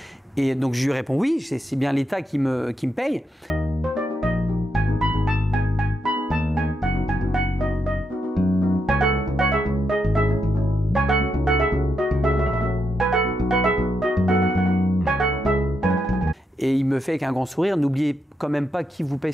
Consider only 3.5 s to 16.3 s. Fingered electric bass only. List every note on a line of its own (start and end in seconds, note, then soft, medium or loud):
3.50 3.85 D#2 medium
4.23 4.62 A#1 medium
4.75 4.94 G#1 loud
5.01 5.11 G#1 medium
5.14 5.92 G#1 medium
6.30 6.69 D#2 medium
6.82 7.01 F#1 medium
7.08 7.18 F#1 medium
7.21 7.99 F#1 medium
8.37 8.76 F#2 medium
8.89 9.18 C#2 loud
9.27 9.56 C#2 medium
9.66 9.85 C#2 medium
10.04 10.33 G#1 medium
10.43 10.95 G#1 medium
10.95 11.24 C#2 medium
11.34 11.63 C#2 medium
11.72 11.91 C#2 medium
12.11 12.50 C#2 loud
12.50 13.01 A#1 medium
13.01 13.30 B1 loud
13.40 13.68 B1 medium
13.78 13.97 B1 medium
14.17 14.45 F#2 medium
14.55 15.06 F#2 medium
15.06 15.35 C#2 medium
15.45 15.74 C#2 medium
15.83 15.93 F#2 medium
16.09 16.19 B1 loud
16.22 16.33 D#2 medium